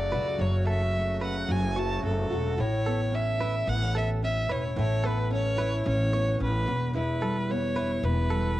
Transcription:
0.00 0.13 F#1 medium
0.00 0.38 F#2 medium
0.00 2.54 C#3 medium
0.00 1.48 F#3 medium
0.00 2.54 F#3 medium
0.00 0.94 A3 medium
0.00 2.54 A3 medium
0.00 0.67 C#4 medium
0.00 0.10 F#4 medium
0.00 2.54 F#4 medium
0.00 0.42 D5 loud
0.11 0.37 C#2 medium
0.11 1.75 F#4 medium
0.11 0.26 B4 medium
0.39 1.44 F#1 loud
0.39 2.58 F#2 medium
0.39 0.67 C#5 medium
0.67 1.20 C#4 medium
0.67 0.81 A4 medium
0.67 1.18 E5 loud
0.94 2.02 A3 medium
1.20 2.88 C#4 medium
1.20 1.36 B4 medium
1.20 1.53 F#5 loud
1.49 1.99 F#1 loud
1.49 2.64 F#3 medium
1.49 1.80 G#5 loud
1.76 2.29 F#4 medium
1.76 2.02 C#5 medium
1.76 2.05 A5 loud
2.03 2.29 F#1 medium
2.03 2.85 A3 medium
2.03 2.62 A4 loud
2.30 2.56 E1 medium
2.30 2.58 F#4 medium
2.58 3.63 A1 medium
2.58 4.75 A2 medium
2.58 3.39 E4 medium
2.58 3.16 C#5 loud
2.85 3.67 B3 medium
2.85 3.00 A4 medium
3.12 3.67 C#4 medium
3.12 3.70 E5 loud
3.40 4.49 E4 medium
3.40 3.54 B4 medium
3.67 4.45 A1 loud
3.67 3.82 B3 medium
3.67 3.95 F#5 loud
3.82 4.21 C#4 medium
3.95 5.03 B3 medium
3.95 4.21 A4 medium
3.95 4.09 E5 loud
4.22 5.29 C#4 medium
4.22 4.53 E5 loud
4.49 4.74 E1 medium
4.49 4.77 E4 medium
4.49 4.63 B4 medium
4.49 4.78 C#5 loud
4.76 5.81 A1 medium
4.76 6.67 A2 medium
4.76 5.57 E4 medium
4.76 5.08 C#5 loud
5.03 6.12 B3 medium
5.03 5.18 A4 medium
5.03 5.32 B4 loud
5.31 5.84 C#4 medium
5.31 5.83 C#5 loud
5.57 6.94 E4 medium
5.57 5.72 B4 medium
5.85 6.36 A1 loud
5.85 6.38 C#4 medium
5.85 6.38 C#5 loud
6.13 7.20 B3 medium
6.13 6.39 C#5 medium
6.39 6.65 A1 loud
6.39 6.73 C#4 medium
6.44 6.93 B4 loud
6.66 8.00 E1 medium
6.66 6.92 E2 medium
6.93 8.60 E2 medium
6.93 7.74 E4 medium
6.93 7.53 B4 loud
7.21 8.29 G3 medium
7.21 7.36 A4 medium
7.50 8.03 B3 medium
7.50 8.06 C#5 loud
7.75 8.60 E4 medium
7.75 7.90 B4 medium
8.03 8.60 E1 loud
8.03 8.58 B3 medium
8.03 8.60 B4 loud
8.30 8.60 G3 medium
8.30 8.56 A4 medium

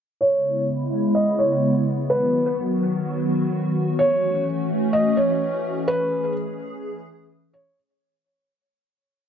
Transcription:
0.21 2.08 C#3 medium
0.21 2.08 G#3 medium
0.21 3.95 B3 medium
0.21 2.08 E4 medium
0.21 0.65 C#5 medium
1.15 1.37 D#5 medium
1.39 2.06 C#5 medium
2.10 3.97 D#3 medium
2.10 3.97 F#3 medium
2.10 5.84 F#4 medium
2.10 2.54 B4 medium
3.99 7.73 E3 medium
3.99 7.73 A3 medium
3.99 7.73 C#4 medium
3.99 4.43 C#5 medium
4.93 5.15 D#5 medium
5.17 5.84 C#5 medium
5.88 7.75 G#4 medium
5.88 6.32 B4 loud
7.53 7.76 C#5 medium

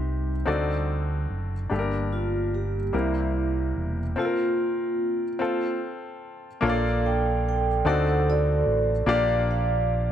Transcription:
0.00 0.43 C2 medium
0.00 0.43 C3 soft
0.00 1.27 G3 soft
0.00 1.27 C4 soft
0.00 0.30 D#4 medium
0.00 1.27 D#4 medium
0.00 0.30 G4 medium
0.00 0.34 C5 medium
0.46 1.25 D2 medium
0.46 1.66 D3 medium
0.46 1.53 C4 medium
0.46 1.53 D#4 medium
0.46 1.53 F#4 medium
0.46 1.54 A4 medium
0.46 1.54 D5 medium
1.30 1.68 F#1 medium
1.70 2.90 G1 medium
1.70 2.90 G2 soft
1.70 2.91 G3 soft
1.70 2.77 D4 medium
1.70 2.14 D4 medium
1.70 2.77 G4 medium
1.70 1.78 A4 soft
1.74 2.92 A#3 soft
1.79 2.81 A#4 medium
2.12 2.54 F4 medium
2.55 2.96 G4 medium
2.93 3.72 C2 medium
2.93 4.13 C3 soft
2.93 4.00 G3 soft
2.93 4.00 A#3 soft
2.93 4.00 C4 soft
2.93 4.00 E4 soft
2.93 3.73 E4 medium
2.93 4.00 A#4 medium
2.97 4.15 G3 soft
2.97 4.15 A#3 soft
3.76 4.14 E1 medium
4.16 5.23 C4 medium
4.16 5.23 F4 medium
4.16 5.78 F4 medium
4.16 4.24 A4 medium
4.20 5.79 A#3 medium
4.20 5.79 C4 medium
4.25 5.27 A#4 medium
5.39 6.45 C4 medium
5.39 6.46 F4 medium
5.39 6.47 A4 medium
6.61 7.81 A#1 loud
6.61 7.81 A#2 medium
6.61 7.67 A#3 medium
6.61 7.68 D4 medium
6.61 7.68 F4 medium
6.61 7.68 A4 medium
6.61 6.69 C#5 medium
6.65 7.82 A4 medium
6.65 7.82 D5 medium
6.65 7.07 F5 medium
6.69 7.72 D5 medium
7.06 7.43 G5 medium
7.49 7.88 G5 medium
7.85 8.62 D2 loud
7.85 9.04 D3 medium
7.85 8.90 C4 medium
7.85 8.91 D#4 medium
7.85 8.91 F#4 medium
7.85 8.91 A4 medium
7.85 8.28 A4 medium
7.85 9.05 C5 medium
7.85 8.91 D5 medium
7.89 8.25 F#5 medium
8.29 9.05 F#4 medium
8.29 9.05 A4 medium
8.29 9.09 D5 medium
8.66 9.04 A1 medium
9.06 10.12 A#1 loud
9.06 10.12 A#2 medium
9.06 10.12 A#3 medium
9.06 10.12 D4 medium
9.06 10.12 F4 medium
9.06 10.12 G4 medium
9.06 10.12 D5 medium
9.11 9.50 D5 medium
9.11 9.50 F5 medium
9.51 10.12 D5 medium
9.51 10.12 F5 medium

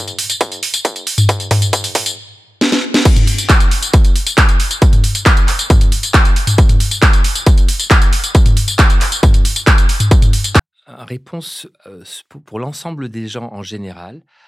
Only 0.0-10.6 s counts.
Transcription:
0.08 closed hi-hat soft
0.08 tambourine soft
0.19 open hi-hat loud
0.30 closed hi-hat soft
0.30 tambourine medium
0.41 kick loud
0.41 closed hi-hat medium
0.41 tambourine medium
0.52 closed hi-hat soft
0.52 tambourine soft
0.63 open hi-hat loud
0.74 closed hi-hat soft
0.74 tambourine medium
0.85 kick loud
0.85 closed hi-hat medium
0.85 tambourine medium
0.96 closed hi-hat soft
0.96 tambourine soft
1.07 open hi-hat loud
1.18 closed hi-hat medium
1.18 mid tom medium
1.18 tambourine medium
1.29 kick loud
1.29 closed hi-hat medium
1.29 tambourine medium
1.40 closed hi-hat soft
1.40 tambourine soft
1.51 kick loud
1.51 open hi-hat loud
1.51 mid tom medium
1.62 closed hi-hat soft
1.62 tambourine medium
1.73 kick loud
1.73 closed hi-hat medium
1.73 tambourine medium
1.84 open hi-hat medium
1.84 tambourine soft
1.95 kick loud
1.95 open hi-hat loud
2.06 closed hi-hat soft
2.06 tambourine medium
2.61 snare medium
2.72 snare medium
2.94 snare medium
3.05 kick loud
3.05 closed hi-hat medium
3.05 crash loud
3.05 tambourine medium
3.16 closed hi-hat medium
3.16 mid tom medium
3.16 tambourine soft
3.27 open hi-hat loud
3.38 closed hi-hat medium
3.38 tambourine medium
3.49 kick loud
3.49 clap loud
3.49 closed hi-hat medium
3.49 tambourine medium
3.60 closed hi-hat medium
3.60 tambourine soft
3.71 open hi-hat medium
3.82 closed hi-hat medium
3.82 tambourine medium
3.94 kick loud
3.94 closed hi-hat medium
3.94 tambourine soft
4.05 closed hi-hat medium
4.05 tambourine soft
4.16 open hi-hat loud
4.27 closed hi-hat medium
4.27 tambourine medium
4.38 kick loud
4.38 clap loud
4.38 closed hi-hat medium
4.38 tambourine medium
4.49 closed hi-hat medium
4.49 tambourine soft
4.60 open hi-hat medium
4.71 closed hi-hat medium
4.71 tambourine medium
4.82 kick loud
4.82 closed hi-hat medium
4.82 tambourine medium
4.93 closed hi-hat medium
4.93 mid tom medium
4.93 tambourine soft
5.04 open hi-hat loud
5.15 closed hi-hat medium
5.15 tambourine medium
5.26 kick loud
5.26 clap loud
5.26 closed hi-hat medium
5.26 tambourine medium
5.37 closed hi-hat medium
5.37 tambourine soft
5.48 clap soft
5.48 open hi-hat loud
5.59 closed hi-hat medium
5.59 tambourine medium
5.70 kick loud
5.70 closed hi-hat medium
5.70 mid tom medium
5.70 tambourine medium
5.81 closed hi-hat medium
5.81 tambourine soft
5.92 open hi-hat loud
6.03 closed hi-hat medium
6.03 tambourine medium
6.14 kick loud
6.14 clap loud
6.14 closed hi-hat medium
6.14 tambourine medium
6.25 closed hi-hat medium
6.25 tambourine soft
6.36 open hi-hat medium
6.47 closed hi-hat medium
6.47 mid tom medium
6.47 tambourine medium
6.58 kick loud
6.58 closed hi-hat medium
6.58 tambourine medium
6.69 closed hi-hat soft
6.69 mid tom medium
6.69 tambourine soft
6.80 open hi-hat loud
6.91 closed hi-hat medium
6.91 tambourine medium
7.02 kick loud
7.02 clap loud
7.02 closed hi-hat medium
7.02 tambourine medium
7.13 closed hi-hat medium
7.13 tambourine soft
7.24 open hi-hat loud
7.35 closed hi-hat soft
7.35 tambourine medium
7.46 kick loud
7.46 closed hi-hat medium
7.46 tambourine soft
7.58 closed hi-hat medium
7.58 tambourine soft
7.69 open hi-hat loud
7.80 closed hi-hat medium
7.80 tambourine medium
7.91 kick loud
7.91 clap loud
7.91 closed hi-hat medium
7.91 tambourine medium
8.02 closed hi-hat medium
8.02 tambourine soft
8.13 open hi-hat loud
8.24 closed hi-hat soft
8.24 tambourine medium
8.35 kick loud
8.35 closed hi-hat medium
8.35 tambourine medium
8.46 closed hi-hat soft
8.46 mid tom medium
8.46 tambourine soft
8.57 open hi-hat loud
8.68 closed hi-hat medium
8.68 tambourine medium
8.79 kick loud
8.79 clap loud
8.79 closed hi-hat medium
8.79 tambourine medium
8.90 closed hi-hat medium
8.90 tambourine soft
9.01 clap soft
9.01 open hi-hat loud
9.12 closed hi-hat soft
9.12 tambourine medium
9.23 kick loud
9.23 closed hi-hat medium
9.23 mid tom medium
9.23 tambourine medium
9.34 closed hi-hat medium
9.34 tambourine soft
9.45 open hi-hat loud
9.56 closed hi-hat soft
9.56 tambourine medium
9.67 kick loud
9.67 clap loud
9.67 closed hi-hat medium
9.67 tambourine medium
9.78 closed hi-hat soft
9.78 tambourine soft
9.89 open hi-hat medium
10.00 closed hi-hat medium
10.00 mid tom medium
10.00 tambourine medium
10.11 kick loud
10.11 closed hi-hat medium
10.11 tambourine medium
10.22 closed hi-hat soft
10.22 mid tom medium
10.22 tambourine soft
10.33 open hi-hat loud
10.44 closed hi-hat soft
10.44 tambourine medium
10.55 kick loud
10.55 clap loud
10.55 closed hi-hat medium
10.55 tambourine medium

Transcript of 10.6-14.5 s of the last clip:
Réponse pour l'ensemble des gens en général